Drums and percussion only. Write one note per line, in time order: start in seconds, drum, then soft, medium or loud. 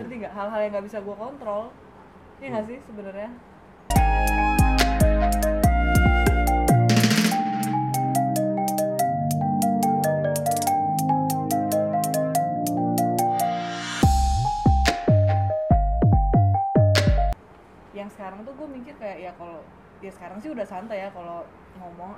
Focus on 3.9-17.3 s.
3.91 closed hi-hat medium
3.96 closed hi-hat medium
4.27 closed hi-hat medium
4.59 closed hi-hat medium
4.79 clap loud
4.79 closed hi-hat medium
5.00 closed hi-hat medium
5.32 closed hi-hat medium
5.43 closed hi-hat medium
5.64 closed hi-hat medium
5.95 closed hi-hat medium
6.26 cross-stick loud
6.26 closed hi-hat medium
6.47 closed hi-hat medium
6.68 closed hi-hat medium
6.89 snare medium
6.96 snare medium
6.96 closed hi-hat medium
7.03 snare medium
7.10 snare medium
7.10 closed hi-hat soft
7.10 open hi-hat medium
7.16 snare loud
7.16 closed hi-hat medium
7.21 snare loud
7.21 closed hi-hat medium
7.26 closed hi-hat medium
7.31 closed hi-hat medium
7.63 closed hi-hat medium
7.94 closed hi-hat medium
8.15 closed hi-hat medium
8.36 closed hi-hat medium
8.68 closed hi-hat medium
8.78 closed hi-hat medium
8.99 closed hi-hat medium
9.31 closed hi-hat medium
9.62 closed hi-hat medium
9.83 closed hi-hat medium
10.04 closed hi-hat medium
10.36 closed hi-hat medium
10.46 closed hi-hat soft
10.51 closed hi-hat medium
10.57 closed hi-hat medium
10.62 closed hi-hat medium
10.67 closed hi-hat medium
10.99 closed hi-hat medium
11.30 closed hi-hat medium
11.51 closed hi-hat medium
11.72 closed hi-hat medium
12.04 closed hi-hat medium
12.14 closed hi-hat medium
12.35 closed hi-hat medium
12.67 closed hi-hat medium
12.98 closed hi-hat medium
13.19 closed hi-hat medium
13.40 closed hi-hat medium
14.03 crash loud
14.87 clap loud
16.96 clap loud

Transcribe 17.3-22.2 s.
Yang sekarang tuh gue mikir kayak ya kalau ya sekarang sih udah santai ya kalau ngomong.